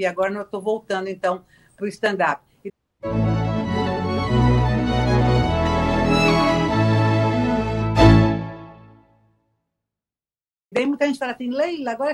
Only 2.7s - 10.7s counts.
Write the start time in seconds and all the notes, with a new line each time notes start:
3.03 A1 A2 A3 E4 C#5
3.14 C#4 A4 E5
3.24 A3 E4 C#5 F#5
3.36 C#4 A4 E5
3.44 A3 E4 C#5 E5
3.55 C#4 A4 E5
3.65 F#1 F#2 A3 F#4 C#5 B5
3.76 C#4 A4 F#5
3.85 A3 F#4 C#5 A5
3.96 C#4 A4 F#5
4.05 A3 F#4 C#5 C#6
4.17 C#4 A4 F#5
4.24 B1 B2 A3 B4 D#5 B5
4.28 F#4
4.38 B3 D#4 A4 F#5
4.48 A3 F#4 B4 D#5
4.58 B3 D#4 A4 F#5
4.64 A3 B4 D#5 A5
4.68 F#4
4.78 B3 D#4 A4 F#5
4.86 B1 B2 A3 F#4 B4 D#5 F#5
4.97 B3 D#4 A4 F#5
5.06 A3 F#4 B4 D#5 G#5
5.17 B3 D#4 A4 F#5
5.26 A3 F#4 B4 D#5 F#5
5.37 B3 D#4 A4 F#5
5.46 E1 E2 C#4 E4 A4 E5
5.65 B5
5.87 A5
6.08 D4 E4 G#4 E5 E6
6.28 C#6
6.49 B5
6.70 A1 A2 C#4 E4 A4 E5 A5
7.35 B3
7.55 A3
7.77 E4
7.98 A1 A2 C#4 E4 A4 E5 A5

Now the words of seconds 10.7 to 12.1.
daí muita gente fala assim, Leila, agora